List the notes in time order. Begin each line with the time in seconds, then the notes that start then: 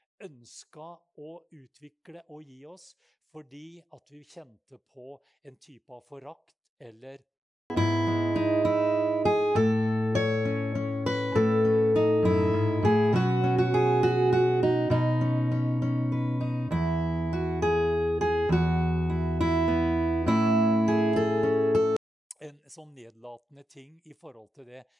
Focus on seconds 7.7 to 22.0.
Already playing: B3
7.76 G#2 E4
8.07 G#3
8.36 D#4
8.65 E4
9.25 G#4
9.55 A2 A4
10.15 C#5
10.45 C#4
10.75 C#4
11.06 B4
11.35 A2 A4
11.65 C#4
11.96 D#4
12.22 F#2 E4
12.53 G#2
12.83 A2 G#4
13.13 B2 F#3 C#4 F#4
13.44 C#4
13.58 F#4
13.74 G#4
14.03 F#4
14.33 F#4
14.63 D#4
14.90 B2 D#4
15.21 C#4
15.52 C#4
15.82 C#4
16.12 B4
16.41 D#4
16.71 E2 E4
17.33 F#4
17.62 G#4
18.21 G#4
18.49 E2 F#4
19.10 E4
19.41 E4
19.68 B3
20.26 A2 A3 C#4 E4
20.88 G#4
21.16 A4
21.43 C#4
21.75 A4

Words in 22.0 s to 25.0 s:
en sånn nedlatende ting i forhold til det